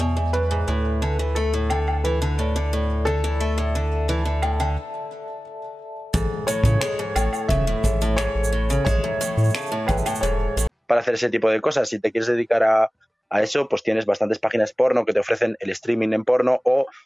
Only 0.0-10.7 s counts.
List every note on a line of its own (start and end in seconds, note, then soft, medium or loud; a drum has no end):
0.00 0.65 E2 medium
0.00 0.15 B2 medium
0.00 0.70 D5 medium
0.00 0.70 E5 medium
0.00 0.32 G#5 medium
0.17 0.32 G#2 medium
0.33 0.49 F#2 medium
0.33 1.39 B4 loud
0.51 0.66 G#2 medium
0.68 4.77 D2 medium
0.68 1.00 A2 medium
0.68 0.88 A4 medium
1.02 1.18 D3 medium
1.19 1.35 E3 medium
1.35 1.52 A3 medium
1.35 2.06 A4 medium
1.54 1.69 A2 medium
1.70 2.03 D3 medium
1.70 1.90 A4 medium
1.70 low woodblock medium
1.88 low woodblock medium
2.04 2.20 E3 medium
2.04 2.68 B4 medium
2.22 2.37 D3 medium
2.38 2.54 A2 medium
2.38 2.71 D5 medium
2.56 2.71 D3 medium
2.73 3.05 A2 medium
3.05 3.22 D3 medium
3.05 5.41 A4 loud
3.24 3.39 E3 medium
3.40 3.57 A3 medium
3.40 3.73 E5 medium
3.58 3.73 A2 medium
3.75 4.07 D3 medium
4.08 4.24 E3 medium
4.08 4.41 A5 medium
4.25 4.41 D3 medium
4.42 4.58 A2 medium
4.42 low woodblock medium
4.60 4.75 D3 medium
4.60 low woodblock medium
6.13 6.27 A1 loud
6.13 6.46 G#2 medium
6.13 6.33 A4 medium
6.13 kick loud
6.13 shaker medium
6.47 6.63 A2 medium
6.47 6.79 C#5 loud
6.47 shaker medium
6.64 6.77 A2 medium
6.64 6.80 C#3 medium
6.64 kick medium
6.64 shaker soft
6.81 6.98 G#3 medium
6.81 7.45 C#5 medium
6.81 finger snap loud
6.81 shaker medium
6.99 7.14 G#2 medium
7.16 7.29 A1 loud
7.16 7.48 A2 medium
7.16 7.35 A4 medium
7.16 low woodblock medium
7.16 shaker medium
7.33 low woodblock medium
7.33 shaker soft
7.48 7.75 E1 medium
7.48 7.65 C#3 medium
7.48 8.19 E5 loud
7.48 kick loud
7.48 shaker medium
7.67 7.82 A2 medium
7.84 8.28 A1 medium
7.84 8.00 G#2 medium
7.84 8.16 C#5 medium
7.84 kick medium
7.84 shaker medium
8.01 8.17 A2 medium
8.01 shaker medium
8.17 8.51 G#2 medium
8.17 8.83 C#5 loud
8.17 finger snap medium
8.17 shaker medium
8.35 8.79 A1 medium
8.44 shaker medium
8.53 8.68 A2 medium
8.70 8.85 C#3 medium
8.70 shaker soft
8.85 8.99 A1 loud
8.85 9.03 G#3 medium
8.85 9.91 C#5 medium
8.85 9.18 E5 medium
8.85 kick loud
8.85 shaker medium
9.04 9.19 G#2 medium
9.21 9.53 A2 medium
9.21 shaker loud
9.37 9.50 A2 loud
9.37 shaker soft
9.44 shaker soft
9.49 shaker soft
9.55 9.70 C#3 medium
9.55 9.87 A5 loud
9.55 finger snap loud
9.55 shaker soft
9.61 shaker soft
9.66 shaker soft
9.72 9.87 A2 medium
9.87 10.02 A1 loud
9.87 10.04 G#2 medium
9.87 10.23 B4 medium
9.87 kick medium
9.87 low woodblock medium
9.87 shaker soft
9.98 shaker medium
10.06 10.21 A2 medium
10.06 low woodblock medium
10.06 shaker medium
10.15 shaker medium
10.21 10.48 E1 loud
10.21 10.55 G#2 medium
10.21 10.42 A4 medium
10.21 10.67 C#5 medium
10.21 shaker medium
10.57 10.67 A1 medium
10.57 10.67 A2 medium
10.57 shaker medium